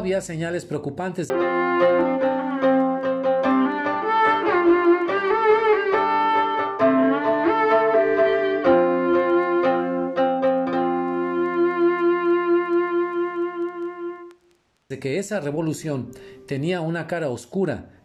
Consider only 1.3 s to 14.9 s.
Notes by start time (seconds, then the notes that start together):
1.36 F3 F4
1.41 C4
1.80 F3 C4
1.99 D4
2.20 F3 C4 D4
2.41 C4
2.62 F3 C4
3.03 F3 C4
3.23 F3 C4
3.42 G3 C4 D4
3.65 D4
3.84 G3 D4
4.05 A4
4.25 G3 D4
4.45 G3 D4 F4
4.66 G3 D4 F4
5.08 G3 D4 G4
5.30 A4
5.49 G3 D4
5.72 G4
5.92 G3 D4 A4
6.35 G3 D4
6.57 G3 D4
6.79 D3 A3 C4
7.03 C#4
7.20 D4
7.24 D3 A3
7.48 A4
7.70 D3 A3
7.86 A4
7.93 D3 A3 G4
8.17 D3 A3
8.64 F3 C4 F4
9.13 F3 C4
9.63 F3 C4
10.16 F3 C4
10.42 F3 C4
10.67 F3 F4
10.73 C4